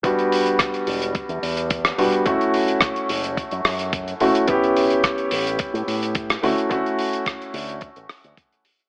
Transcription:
<<
  \new Staff \with { instrumentName = "Grand piano" } { \time 4/4 \key e \dorian \tempo 4 = 108 <g b d' fis'>2.~ <g b d' fis'>8 <g b d' fis'>8 | <a cis' e' fis'>2.~ <a cis' e' fis'>8 <a cis' e' fis'>8 | <b cis' e' g'>2.~ <b cis' e' g'>8 <a cis' e' fis'>8 | <a cis' e' fis'>2.~ <a cis' e' fis'>8 r8 | }
  \new Staff \with { instrumentName = "Fingered electric bass" } { \clef bass \time 4/4 \key e \dorian e,,16 r4 r16 e,,8 r16 e,16 e,8. r16 e,,16 r16 | fis,,16 r4 r16 fis,,8 r16 fis,16 fis,8. r16 fis,,16 r16 | a,,16 r4 r16 a,,8 r16 a,16 a,8. r16 d,16 r16 | d,16 r4 r16 d,8 r16 a,,16 r16 d,16 r4 | }
  \new DrumStaff \with { instrumentName = "Drums" } \drummode { \time 4/4 <hh bd>16 hh16 hho16 hh16 <hh bd ss>16 hh16 hho16 hh16 <hh bd>16 hh16 hho16 hh16 <hh bd>16 <hh ss>16 hho16 hh16 | <hh bd>16 hh16 hho16 hh16 <hh bd ss>16 hh16 hho16 hh16 <hh bd>16 hh16 <hho ss>16 hh16 <hh bd>16 hh16 hho16 hh16 | <hh bd>16 hh16 hho16 hh16 <hh bd ss>16 hh16 hho16 hh16 <hh bd>16 hh16 hho16 hh16 <hh bd>16 <hh ss>16 hho16 hh16 | <hh bd>16 hh16 hho16 hh16 <hh bd ss>16 hh16 hho16 hh16 <hh bd>16 hh16 <hho ss>16 hh16 <hh bd>16 hh16 hho16 hh16 | }
>>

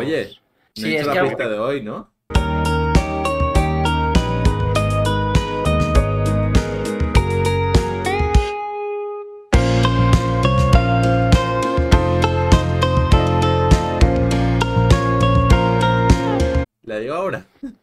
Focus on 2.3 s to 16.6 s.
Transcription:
<<
  \new Staff \with { instrumentName = "Clean electric guitar" } { \time 4/4 \key fis \mixolydian \tempo 4 = 100 ais'8 ais'8 g'8 cis''8 g'8 ais'8 b'4 | dis''8 b'8 b'8 dis''2 r8 | ais'8 ais'4 gis'2 r8 | \key bes \minor r8 c''4 des''8 f''4 c''8. r16 |
r8 a'8 c''8 c''8 a'8 a'4 r8 | r8 bes'8 des''8 des''8 bes'8 bes'4 r8 | }
  \new Staff \with { instrumentName = "Felt piano" } { \time 4/4 \key fis \mixolydian <dis' g' cis''>8. r16 <dis' g' cis''>8. r16 <dis' g' cis''>8. r16 <dis' g' dis''>8 <b gis' ais''>8~ | <b gis' ais''>8 r8 <b gis' ais''>8. r16 <b gis' cis''>8. r16 <b gis' ais'>8. r16 | <ais fis' gis'>8. r16 <ais fis' ais'>8. r2 r16 | \key bes \minor <des' f' bes' c''>8. r16 <des' f' bes' c''>8. r16 <des' f' bes' c''>8. r16 <des' f' bes' c''>8. r16 |
<ees' f' a' c''>8. r16 <ees' f' a' ees''>8. r16 <ees' f' a' d'' ees''>8. r16 <ees' f' a' ees''>8 <des' f' bes' c''>8~ | <des' f' bes' c''>8 r8 <des' f' bes'>8. r16 <des' f' bes' c''>8. r16 <des' f' bes' c''>8. r16 | }
  \new Staff \with { instrumentName = "Felt piano" } { \clef bass \time 4/4 \key fis \mixolydian dis4. r2 gis,8~ | gis,4 r2. | r1 | \key bes \minor bes,4. r2 r8 |
r2. r8 bes,8~ | bes,4 r2. | }
  \new Staff \with { instrumentName = "Steel-string acoustic guitar" } { \time 4/4 \key fis \mixolydian <dis g cis' dis' ais'>8 <cis' dis' ais'>8 <dis g cis' dis' ais'>8 <cis' dis' ais'>8 <g cis' dis' ais'>8 <cis' dis' ais'>8 <dis g cis' dis' ais'>8 <gis b dis' ais'>8 | <gis, dis gis b dis' ais'>8 <gis b dis' ais'>8 <gis, dis gis b dis' ais'>8 <gis b dis' ais'>8 <gis b dis' ais'>8 <gis b dis' ais'>8 <gis, dis gis b dis' ais'>8 <gis b dis' ais'>8 | <fis cis' gis' ais'>8 <cis' gis' ais'>8 <fis cis' gis' ais'>8 <cis' gis' ais'>8 r2 | \key bes \minor <bes, f bes des' f' c''>8 <bes des' f' c''>8 <bes des' f' c''>8 <bes des' f' c''>8 <bes, f bes des' f' c''>8 <bes des' f' c''>8 <bes des' f' c''>8 <bes des' f' c''>8 |
<f a c' ees' c''>8 <c' ees' c''>8 <a c' ees' c''>8 <c' ees' c''>8 <f a c' ees' c''>8 <c' ees' c''>8 <a c' ees' c''>8 <bes des' f' c''>8 | <bes, f bes des' f' c''>8 <bes des' f' c''>8 <bes des' f' c''>8 <bes des' f' c''>8 <bes, f bes des' f' c''>8 <bes des' f' c''>8 <bes des' f' c''>8 <bes des' f' c''>8 | }
  \new Staff \with { instrumentName = "Picked electric bass" } { \clef bass \time 4/4 \key fis \mixolydian dis,2 dis,4 ais,,8 gis,,8~ | gis,,4. dis,8 gis,,4. r8 | fis,,2 r2 | \key bes \minor bes,,8. bes,,8. c,8 bes,,4. r8 |
f,,4 f,,4 f,,4. bes,,8~ | bes,,8. bes,,8. bes,,8 bes,,4. r8 | }
  \new DrumStaff \with { instrumentName = "Drums" } \drummode { \time 4/4 <hh bd>8 hh8 <hh bd sn>8 hh16 tomfh16 <hh bd>8 hh8 <hh bd sn>8 <hh bd tomfh>16 tomfh16 | hh16 hh16 hh8 <hh bd sn>8 hh16 <sn tomfh>16 <hh bd>8 hh8 <hh bd sn>8 hh16 tomfh16 | <hh bd>16 hh16 hh8 <hh bd sn>8 hh16 tomfh16 <cymc bd>4 r4 | <cymc bd>8 cymr8 <bd cymr sn>8 cymr16 <sn tomfh>16 <bd cymr>8 cymr8 <bd cymr sn>8 cymr16 tomfh16 |
<bd cymr>8 cymr8 <bd cymr sn>8 cymr16 tomfh16 <bd cymr>16 cymr16 cymr8 <bd cymr sn>8 <bd cymr tomfh>16 tomfh16 | cymr8 cymr8 <bd cymr sn>8 cymr16 tomfh16 <bd cymr>8 cymr8 <bd cymr sn>8 <cymr tomfh>16 tomfh16 | }
>>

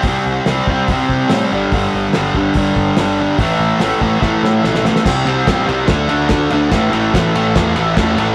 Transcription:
<<
  \new Staff \with { instrumentName = "Distorted electric guitar" } { \clef bass \time 4/4 \key a \dorian \tempo 4 = 144 <c g c'>4 <c g c'>8 <c g c'>8 <c g c'>4 <c g c'>8 <g, d g>8 | <g, d g>4 <g, d g>8 <g, d g>8 <g, d g>4 <g, d g>8 <g, d g>8 | <a, e a>4 <a, e a>8 <a, e a>8 <a, e a>4 <a, e a>8 <a, e a>8 | <c g c'>8 <c g c'>8 <c g c'>8 <c g c'>8 <d a d'>8 <d a d'>8 <d a d'>8 <d a d'>8 |
<a, e a>8 <a, e a>8 <a, e a>8 <a, e a>8 <a, e a>8 <a, e a>8 <a, e a>8 <a, e a>8 | }
  \new Staff \with { instrumentName = "Picked electric bass" } { \clef bass \time 4/4 \key a \dorian c,8 c,8 c,8 c,8 c,8 c8 a,8 g,,8 | g,,8 g,,8 g,,8 g,,8 g,,8 g,,8 g,,4 | a,,8 a,,8 a,,8 a,,8 a,,8 a,8 b,,4 | c,8 c,8 a,,8 c,8 d,8 d,8 d,8 d,8 |
a,,8 a,,8 a,,8 a,,8 e,8 a,,8 e,8 a,,8 | }
  \new DrumStaff \with { instrumentName = "Drums" } \drummode { \time 4/4 <hho bd>4 <hho sn>8 bd8 <hho bd>8 bd8 <hho sn>4 | <hho bd>4 <hho sn>8 bd8 <hho bd>8 bd8 <hho sn>4 | <hho bd>4 <hho sn>8 bd8 <bd sn>8 sn8 sn16 sn16 sn16 sn16 | <cymc bd sn>8 cymr8 <bd cymr sn>8 cymr8 <bd cymr sn>8 cymr8 <bd cymr sn>8 cymr8 |
<bd cymr sn>8 cymr8 <bd cymr sn>8 cymr8 <bd cymr sn>8 cymr8 <bd cymr sn>8 cymr8 | }
>>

